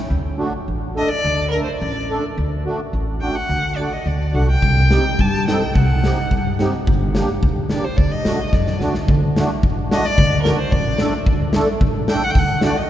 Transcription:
0.10 D2
0.38 A3 D4 F#4
0.68 A1
0.95 A3 D4 A4 D#5
1.08 D5
1.24 D2
1.51 A3 D4 A4 A#4
1.63 C5
1.75 D5
1.81 A1
2.10 A3 D4 A4
2.38 D2
2.66 A3 D4 F#4
2.93 A1
3.21 A3 D4 F#4 G5
3.35 F#5
3.49 D2
3.76 A3 D4 F#4 D5
3.92 D#5
4.06 D2 D5
4.33 C2 A3 D4 F#4 F#5
4.48 G5
4.62 C2, kick
4.90 C4 D#4 G4, snare
5.19 G2 A5, kick
5.34 snare
5.47 C4 D#4 A4 G5, snare
5.73 C2 F#5, kick
6.04 C4 D#4 G4, snare
6.31 G2, kick
6.59 C4 D#4 G4, snare
6.87 G1, kick
7.15 A#3 D4 G4, snare
7.43 D2, kick
7.70 A#3 D4 G4 D5, snare
7.84 C5
7.96 D2 D5, kick
8.12 D#5
8.25 A2 A3 D4 F#4, snare
8.48 D#5
8.52 F#2 D5, kick, snare
8.67 snare
8.80 D2 A3 D4 F#4, snare
8.94 snare
9.08 D2, kick
9.36 A3 D4 F#4, snare
9.63 A1, kick
9.90 A3 D4 F#4 D#5, snare
10.05 D5
10.18 D2, kick
10.43 A3 D4 F#4 A#4, snare
10.59 C5
10.71 A1 D5, kick
10.98 A3 D4 A4, snare
11.26 D2, kick
11.53 A3 D4 A4, snare
11.81 A1, kick
12.08 A3 D4 A4 G5, snare
12.24 F#5
12.30 G5
12.35 D2 F#5, kick
12.61 A3 D4 F#4, snare
12.66 D5
12.77 D#5

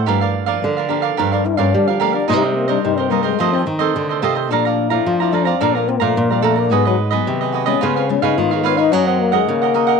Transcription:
0.06 G2 F3 A#3 D4 G4 A#4 D5 F5
0.21 A#4 D5 F5
0.46 F3 A#3 D4 A#4 D5 F5
0.62 D3
0.77 A#4 D5 F5
0.89 F3 A#3 D4 G4 A#4 D5 F5
1.02 A#4 D5 F5
1.17 G2 F3 A#3 D4 G4 A#4 D5 F5
1.32 D4 A#4 D5 F5
1.45 E4, muted cavaquinho stroke
1.57 G2 F3 A#3 C#4 D4 A#4 D5 F5
1.73 D3 G3 D4
1.88 F3 A#4 D5 F5
2.00 F3 A3 A#3 D4 G4 A#4 D5 F5
2.13 D4 A#4 D5 F5
2.28 C3 G3 A#3 D#4 A#4 C5 D#5
2.42 G3 A#4 C5 D#5
2.55 A#3
2.68 G3 A#3 D4 D#4 A#4 C5 D#5
2.84 G2 C3 D#4
2.98 C4 A#4 C5 D#5
3.10 G3 A#3 D#4 A#4 C5 D#5
3.23 G#3 A#4 C5 D#5
3.39 F2 D#3 F3 A3 C4 F4 A4 C5 D#5
3.53 C4 A4 C5 D#5
3.66 D#3, muted cavaquinho stroke
3.79 D#3 A3 C4 A4 C5 D#5
3.95 C3 D3
4.09 A4 C5 D#5
4.22 C3 D#3 A3 C4 F4 A4 C5 D#5
4.35 A4 C5 D#5
4.50 A#2 F3 A3 D4 A4 D5 F5 A#5
4.65 D5 F5 A#5
4.90 F3 A3 D4 E4 D5 F5 A#5
5.06 F2 F3 F4
5.20 E4 D5 F5 A#5
5.32 F3 A3 D4 A4 D5 F5 A#5
5.45 C4 D5 F5 A#5
5.60 A#2 F3 A3 D4 A4 D5 F5 A#5
5.75 A#3 D5 F5 A#5
5.88 C4, muted cavaquinho stroke
6.00 A#2 F3 A3 D4 D5 F5 A#5
6.16 F2 A#2 A#3
6.30 G3 D5 F5 A#5
6.42 F3 A3 D4 A4 D5 F5 A#5
6.56 A#3 D5 F5 A#5
6.71 G#2 F#3 B3 D#4 F#4 G#4 B4 D#5
6.85 F#3 G#4 B4 D#5
7.11 F#3 B3 D#4 G#4 B4 D#5
7.27 C3 D#3
7.41 G#4 B4 D#5
7.52 F#4 G#4 B4 D#5
7.66 G#3 B3 C#4 F4 G#4 B4 D#5
7.81 C#3 B3 F4 B4 C#5 F5
7.96 C4 B4 C#5 F5
8.09 G#3 B3 C#4 F4, muted cavaquinho stroke
8.22 C#3 D#4 B4 C#5 F5
8.38 G#2 D#3 G#3 B3 F4
8.51 G#3 B4 C#5 F5
8.63 B3 F4 B4 C#5 F5
8.77 D#4 B4 C#5 F5
8.92 F#2 D#3 F#3 A#3 C#4 F#4 A#4 D#5 F#5
9.07 C4 A#4 D#5 F#5
9.20 A#3
9.32 D#3 G#3 A#3 C#4 A#4 D#5 F#5
9.47 C#3 A#3
9.62 A#4 D#5 F#5
9.74 D#3 A#3 C#4 F#4 A#4 D#5 F#5
9.87 A#4 D#5 F#5

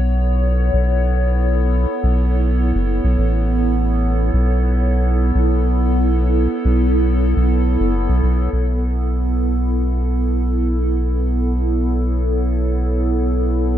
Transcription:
Already playing: B1 B3 E4 A4 C#5
0.73 B1
2.03 B1
2.75 F#1
3.04 B1
3.18 A1
4.33 B1
5.35 B1
6.65 B1
7.37 B1
7.80 F#1
8.09 B1
8.23 B1
8.53 B1
10.97 C#5

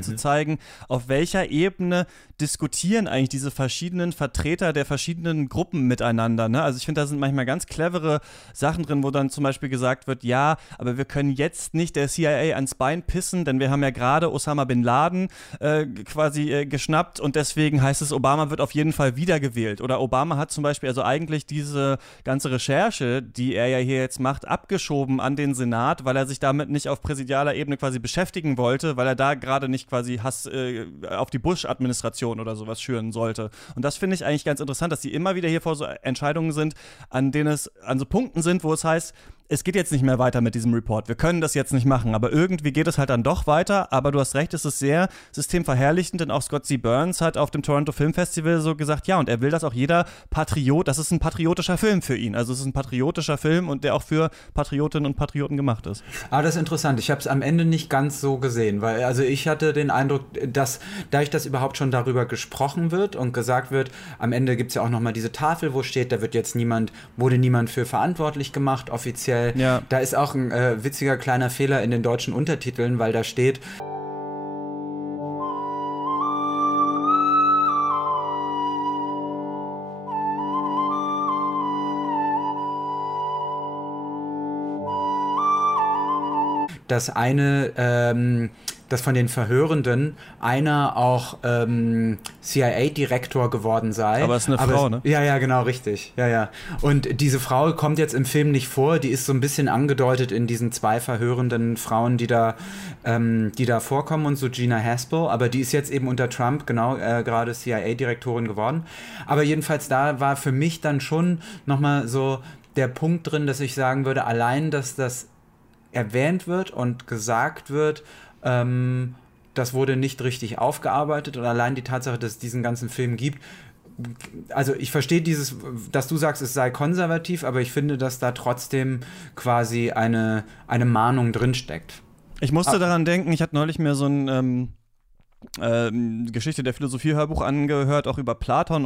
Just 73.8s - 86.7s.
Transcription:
Already playing: G2 D3 G5
75.17 G2 D3
75.40 C6
75.50 B5
76.06 C6
76.21 D6
76.97 D#6
77.12 E6
77.65 D6 E6
77.91 C6
78.07 C6
78.19 B5
80.07 B5
80.12 A5
80.38 B5
80.54 C6
80.63 B5 C6
80.77 C6
80.90 D6
81.28 C6
81.52 C6
81.60 B5
82.05 A5
82.37 B5
82.55 B5
84.78 G2 D3
84.86 B5
85.38 D6
85.77 A5
85.95 B5
86.09 C6
86.21 B5
86.31 A5 B5
86.44 B5
86.55 A5

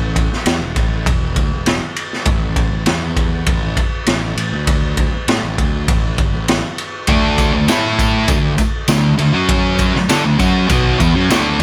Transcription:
Already playing: A1
0.16 kick, ride
0.32 muted picked electric bass stroke, snare
0.46 E2, snare, ride
0.61 E1
0.76 A1, kick, ride
1.06 E1, kick, ride
1.36 D2, kick, ride
1.52 E1
1.66 snare, ride
1.96 ride
2.13 snare
2.25 A1, kick, ride
2.56 kick, ride
2.72 A1
2.86 E2, snare, ride
3.17 kick, ride
3.46 A1, kick, ride
3.77 kick, ride
4.06 A1, snare, ride
4.37 A1, ride
4.53 D2
4.67 kick, ride
4.97 kick, ride
5.13 muted picked electric bass stroke
5.28 A2, snare, ride
5.43 A1
5.58 D2, kick, ride
5.88 A1, kick, ride
6.18 G1, kick, ride
6.34 A1
6.48 snare, ride
6.78 ride
7.07 D2 D3 A3 D4, kick, ride
7.38 kick, ride, tambourine
7.53 D2 D3 A3
7.68 A2 A3 E4 A4, snare, ride, tambourine
7.99 kick, ride, tambourine
8.28 D2 D3 A3, kick, ride, tambourine
8.58 kick, ride, tambourine
8.88 D2 D3 A3, snare, ride, tambourine
9.18 D2 D3 A3, ride, tambourine
9.34 F#2 F#3 C#4 F#4
9.49 kick, ride
9.79 kick, ride, tambourine
9.95 muted picked electric bass stroke, muted distorted electric guitar stroke, snare
10.09 D3 D4 A4, snare, ride, tambourine
10.24 D2 D3 A3
10.39 F#2 F#3 C#4 F#4, kick, ride, tambourine
10.69 B1 B2 F#3 B3, kick, ride, tambourine
11.00 E2 E3 B3, kick, ride, tambourine
11.15 F#2 F#3 C#4
11.30 D2 D3 A3 D4, snare, ride, tambourine
11.59 E2, ride

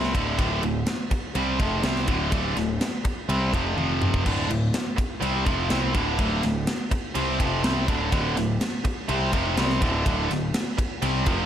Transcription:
Already playing: C2 C3 G3 C4
0.04 snare
0.14 D1 D2 A2 D3, kick, ride
0.38 D1 D2 A2 D3, kick, ride
0.63 D1 D2 A2, ride
0.87 snare, ride
1.11 muted picked electric bass stroke, muted distorted electric guitar stroke, kick, ride
1.35 C2 C3 G3 C4, ride
1.59 F1 F2 C3 F3, kick, ride
1.83 C2 C3 G3 C4, snare, ride
1.96 snare
2.08 D1 D2 A2 D3, kick, ride
2.32 D1 D2 A2 D3, kick, ride
2.57 D1 D2 A2, snare, ride
2.81 snare, ride
3.05 muted distorted electric guitar stroke, muted picked electric bass stroke, kick, ride
3.29 C2 C3 G3 C4, ride
3.53 F1 F2 C3 F3, kick, ride
3.77 F1 F2 C3 F3, high tom
4.02 mid tom
4.14 kick
4.25 D1 D2 A2 D3, kick, crash
4.49 D1 D2 A2, ride
4.74 snare, ride
4.97 muted distorted electric guitar stroke, muted picked electric bass stroke, kick, ride
5.21 C2 C3 G3 C4, ride
5.46 F1 F2 C3 F3, kick, ride
5.70 C2 C3 G3 C4, snare, ride
5.94 D1 D2 A2 D3, kick, ride
6.18 D1 D2 A2 D3, kick, ride
6.43 D1 D2 A2, snare, ride
6.67 snare, ride
6.91 muted picked electric bass stroke, muted distorted electric guitar stroke, kick, ride
7.15 C2 C3 G3 C4, ride
7.40 F1 F2 C3 F3, kick, ride
7.64 C2 C3 G3 C4, snare, ride
7.87 D1 D2 A2 D3, kick, ride
8.12 D1 D2 A2 D3, kick, ride
8.36 D1 D2 A2, snare, ride
8.61 snare, ride
8.85 muted distorted electric guitar stroke, muted picked electric bass stroke, kick, ride
9.09 C2 C3 G3 C4, ride
9.33 F1 F2 C3 F3, kick, ride
9.57 C2 C3 G3 C4, snare, ride
9.70 snare
9.82 D1 D2 A2 D3, kick, ride
10.06 D1 D2 A2 D3, kick, ride
10.30 D1 D2 A2, snare, ride
10.54 snare, ride
10.78 muted distorted electric guitar stroke, muted picked electric bass stroke, kick, ride
11.02 C2 C3 G3 C4, ride
11.26 F1 F2 C3 F3, kick, ride

